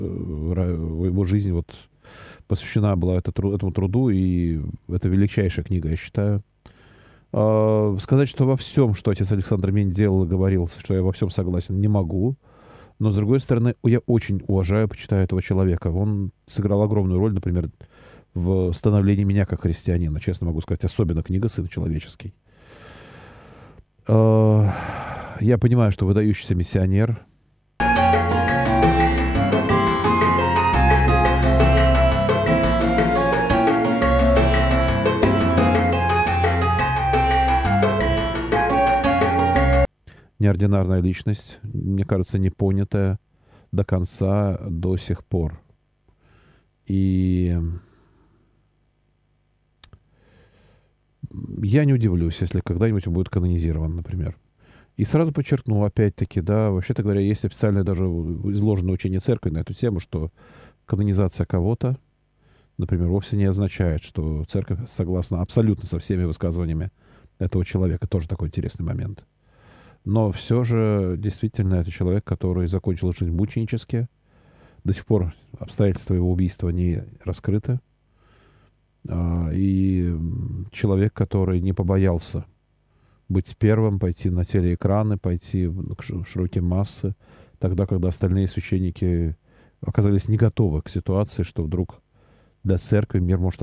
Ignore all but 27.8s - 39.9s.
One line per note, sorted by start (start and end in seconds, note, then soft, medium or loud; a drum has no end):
27.80 28.11 F3 medium
27.80 28.12 A#3 medium
27.80 28.12 C#4 medium
27.80 27.97 F4 medium
27.80 28.12 F4 medium
27.80 27.96 A#4 medium
27.80 28.00 G#5 loud
27.95 28.44 F2 loud
27.95 28.30 C#4 medium
27.95 28.14 E4 medium
27.95 28.16 G5 loud
27.95 cowbell medium
28.13 28.31 C#4 medium
28.13 28.31 F5 medium
28.13 muted steel-string acoustic guitar stroke medium
28.13 cowbell loud
28.13 claves medium
28.29 28.47 A#3 medium
28.29 28.47 C#4 medium
28.29 28.47 F4 medium
28.29 28.63 F4 medium
28.29 28.48 A#4 medium
28.29 28.64 G#5 loud
28.47 29.28 C2 medium
28.47 28.64 F3 soft
28.47 28.65 A#3 medium
28.47 28.64 C#4 medium
28.47 28.64 F4 medium
28.47 28.82 C#5 medium
28.47 cowbell medium
28.47 claves medium
28.65 28.82 A#3 soft
28.65 28.82 C#4 medium
28.65 29.05 E4 medium
28.65 28.82 F4 medium
28.65 29.05 G5 loud
28.65 cowbell medium
28.82 29.51 C3 medium
28.82 29.51 E3 medium
28.82 29.51 A#3 medium
28.82 29.16 C4 medium
28.82 29.52 C4 medium
28.82 29.52 E4 medium
28.82 cowbell loud
29.00 cowbell medium
29.00 claves medium
29.18 29.51 E4 medium
29.18 cowbell medium
29.34 29.67 G2 loud
29.34 29.51 C#4 medium
29.34 29.52 F5 loud
29.34 cowbell medium
29.52 29.57 C4 medium
29.52 29.68 C5 medium
29.52 29.59 E5 medium
29.52 muted steel-string acoustic guitar stroke medium
29.52 cowbell loud
29.69 29.85 G2 medium
29.69 29.86 E3 medium
29.69 29.86 A#3 medium
29.69 29.86 C4 medium
29.69 29.86 E4 medium
29.69 30.03 E4 medium
29.69 30.01 G4 medium
29.69 30.02 C6 loud
29.69 claves medium
29.87 30.67 F2 medium
29.87 30.03 E3 medium
29.87 30.04 A#3 soft
29.87 30.03 C4 medium
29.87 30.03 E4 medium
29.87 cowbell medium
30.04 30.21 E3 medium
30.04 30.21 A#3 medium
30.04 30.21 C4 medium
30.04 30.21 E4 medium
30.04 30.37 G#4 medium
30.04 30.39 G#4 medium
30.04 30.42 C6 loud
30.04 cowbell medium
30.21 30.89 C3 medium
30.21 30.90 F3 medium
30.21 30.90 G#3 medium
30.21 30.91 C4 medium
30.21 30.90 F4 medium
30.21 cowbell loud
30.21 claves medium
30.38 30.73 F4 medium
30.38 30.55 C5 medium
30.38 30.76 A#5 loud
30.56 30.73 G#4 medium
30.56 cowbell medium
30.73 31.21 C2 loud
30.73 31.07 C4 medium
30.73 31.07 F4 medium
30.73 31.09 G#5 loud
30.73 cowbell medium
30.90 muted steel-string acoustic guitar stroke medium
30.90 cowbell loud
30.90 claves medium
31.08 31.24 F3 medium
31.08 31.25 G#3 medium
31.08 31.25 C4 medium
31.08 31.24 F4 medium
31.08 31.40 F4 medium
31.08 31.25 G#4 medium
31.08 31.41 G#5 loud
31.25 32.06 C2 loud
31.25 31.42 F3 medium
31.25 31.42 G#3 medium
31.25 31.42 C4 medium
31.25 31.41 F4 medium
31.25 31.59 C5 medium
31.25 cowbell medium
31.25 claves medium
31.42 31.59 F3 medium
31.42 31.60 G#3 medium
31.42 32.43 C4 medium
31.42 31.59 C4 medium
31.42 31.59 F4 medium
31.42 32.43 E5 medium
31.42 cowbell medium
31.59 32.28 C3 medium
31.59 32.28 E3 medium
31.59 32.29 A#3 medium
31.59 31.94 C4 medium
31.59 32.28 C4 medium
31.59 32.28 E4 medium
31.59 cowbell loud
31.77 cowbell medium
31.77 claves medium
31.95 32.28 E4 medium
31.95 cowbell medium
32.12 32.44 G2 loud
32.12 cowbell medium
32.29 32.46 C5 medium
32.29 muted steel-string acoustic guitar stroke medium
32.29 cowbell loud
32.46 32.62 C2 medium
32.46 32.62 E3 medium
32.46 32.63 A#3 medium
32.46 32.63 C4 medium
32.46 32.82 C4 medium
32.46 32.63 E4 medium
32.46 32.80 E4 medium
32.46 32.84 E5 medium
32.46 claves medium
32.63 33.44 A#1 medium
32.63 32.80 E3 medium
32.63 32.80 A#3 medium
32.63 32.80 C4 medium
32.63 32.80 E4 medium
32.63 cowbell medium
32.81 32.97 E3 medium
32.81 32.97 A#3 medium
32.81 32.98 C4 medium
32.81 33.15 C#4 medium
32.81 32.98 E4 medium
32.81 33.15 A#4 medium
32.81 33.19 F5 loud
32.81 cowbell medium
32.97 33.66 F3 medium
32.97 33.67 A#3 medium
32.97 33.67 C#4 medium
32.97 33.67 F4 medium
32.97 cowbell loud
32.97 claves medium
33.15 33.50 F4 loud
33.15 33.32 C#5 medium
33.15 33.51 G#5 loud
33.32 33.49 A#4 medium
33.32 cowbell medium
33.49 33.98 A#2 loud
33.49 33.83 C#4 medium
33.49 33.67 E4 medium
33.49 33.71 G5 medium
33.49 cowbell medium
33.67 33.84 C#4 medium
33.67 33.86 F5 medium
33.67 muted steel-string acoustic guitar stroke medium
33.67 cowbell loud
33.67 claves medium
33.84 34.01 A#3 medium
33.84 34.01 C#4 medium
33.84 34.19 C#4 medium
33.84 34.01 F4 medium
33.84 34.01 A#4 medium
33.84 34.23 F5 medium
34.01 34.83 C2 medium
34.01 34.18 F3 medium
34.01 34.19 A#3 medium
34.01 34.18 C#4 medium
34.01 34.17 F4 medium
34.01 34.35 C#5 medium
34.01 cowbell medium
34.01 claves medium
34.19 34.36 A#3 medium
34.19 35.22 C4 medium
34.19 34.36 C#4 medium
34.19 34.36 F4 medium
34.19 35.01 E5 medium
34.19 cowbell medium
34.35 35.04 C3 medium
34.35 35.04 E3 medium
34.35 35.05 A#3 medium
34.35 34.70 C4 medium
34.35 35.05 C4 medium
34.35 35.05 E4 loud
34.35 cowbell loud
34.54 cowbell medium
34.54 claves medium
34.71 35.05 E4 medium
34.71 cowbell medium
34.88 35.21 G2 medium
34.88 cowbell medium
35.05 35.22 C5 medium
35.05 muted steel-string acoustic guitar stroke medium
35.05 cowbell loud
35.22 35.39 G2 medium
35.22 35.39 E3 medium
35.22 35.39 A#3 medium
35.22 35.40 C4 medium
35.22 35.55 C4 medium
35.22 35.39 E4 medium
35.22 35.57 E4 medium
35.22 35.60 E5 medium
35.22 high bongo medium
35.22 claves medium
35.40 36.21 F2 loud
35.40 35.57 E3 soft
35.40 35.57 A#3 soft
35.40 35.57 C4 medium
35.40 35.56 E4 medium
35.40 cowbell medium
35.57 35.75 E3 medium
35.57 35.75 A#3 medium
35.57 35.92 C4 medium
35.57 35.75 C4 medium
35.57 35.74 E4 medium
35.57 35.74 G#4 medium
35.57 35.95 F5 loud
35.57 cowbell medium
35.57 low bongo medium
35.75 cowbell loud
35.75 claves medium
35.92 36.27 F4 loud
35.92 36.09 C5 medium
35.92 36.30 G#5 loud
36.09 36.26 G#4 medium
36.09 cowbell medium
36.26 36.75 F2 loud
36.26 36.60 C4 medium
36.26 36.45 E4 medium
36.26 36.47 G5 medium
36.26 cowbell medium
36.44 36.61 C4 medium
36.44 36.65 F5 medium
36.44 cowbell loud
36.44 claves medium
36.61 36.96 F4 medium
36.61 36.78 G#4 medium
36.61 37.00 G#5 medium
36.78 37.60 C2 medium
36.78 37.13 C5 medium
36.78 cowbell medium
36.78 claves medium
36.96 37.65 E4 medium
36.96 37.68 G5 loud
36.96 cowbell medium
37.13 37.47 C4 medium
37.13 cowbell loud
37.31 cowbell medium
37.31 claves medium
37.48 37.82 E4 medium
37.48 cowbell medium
37.65 37.97 G2 loud
37.65 37.82 C#4 medium
37.65 37.85 F5 loud
37.65 cowbell medium
37.82 38.35 C4 medium
37.82 38.00 C5 medium
37.82 38.35 E5 medium
37.82 cowbell loud
37.99 38.16 C2 medium
37.99 38.34 E4 medium
37.99 claves medium
38.17 38.98 A#1 medium
38.17 cowbell medium
38.35 38.69 A#4 medium
38.35 cowbell medium
38.52 38.69 F4 medium
38.52 38.69 G#5 loud
38.52 cowbell loud
38.52 claves medium
38.70 39.02 C#4 medium
38.70 38.86 C#5 medium
38.70 39.02 G5 loud
38.87 39.03 A#4 medium
38.87 cowbell medium
39.04 39.52 F2 loud
39.04 39.37 C#4 medium
39.04 39.20 C#4 medium
39.04 39.24 F5 loud
39.04 cowbell medium
39.21 39.54 C#4 medium
39.21 39.59 G5 loud
39.21 cowbell loud
39.21 claves medium
39.39 39.55 A#4 medium
39.55 39.85 C2 loud
39.55 39.85 C#4 medium
39.55 39.85 C#5 medium
39.55 39.85 F5 medium
39.55 cowbell medium
39.55 claves medium
39.73 cowbell medium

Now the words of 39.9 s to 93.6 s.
неординарная личность, мне кажется, не понятая до конца до сих пор. И я не удивлюсь, если когда-нибудь он будет канонизирован, например. И сразу подчеркну, опять-таки, да, вообще-то говоря, есть официальное даже изложенное учение церкви на эту тему, что канонизация кого-то, например, вовсе не означает, что церковь согласна абсолютно со всеми высказываниями этого человека. Тоже такой интересный момент. Но все же, действительно, это человек, который закончил жизнь мученически. До сих пор обстоятельства его убийства не раскрыты. А, и человек, который не побоялся быть первым, пойти на телеэкраны, пойти к широкие массы, тогда, когда остальные священники оказались не готовы к ситуации, что вдруг для церкви мир может